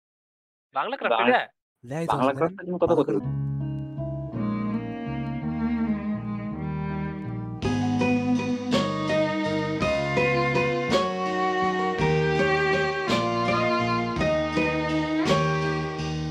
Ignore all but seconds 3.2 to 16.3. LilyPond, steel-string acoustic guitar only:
\new Staff \with { instrumentName = "Steel-string acoustic guitar" } { \time 6/8 \key dis \phrygian \tempo 4. = 55 << { r8 dis'8 e'8 <ais cis' dis' cis''>8 cis'8 dis'8~ | dis'8 dis'8 gis'8 r8 dis'8 g'8 | dis'16 fis'16 b8 fis'8 ais'8 g'8 ais'8 | b'8 b8 eis'8 ais'8 dis'8 gis'16 ais'16 |
g'8 dis'8 g'8 <ais eis' gis'>8 eis'8 gis'8 | gis'8 dis'8 gis'8 ais'8 dis'8 g'8 | } \\ { cis4. ais,4. | dis4. dis4. | gis,4. g4. | cis4. fis4. |
dis4. ais,4. | dis4. dis4. | } >> }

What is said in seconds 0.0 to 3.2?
বাংলা ক্রাফট বাংলা- এটা বাংলা ক্রাফট কথা?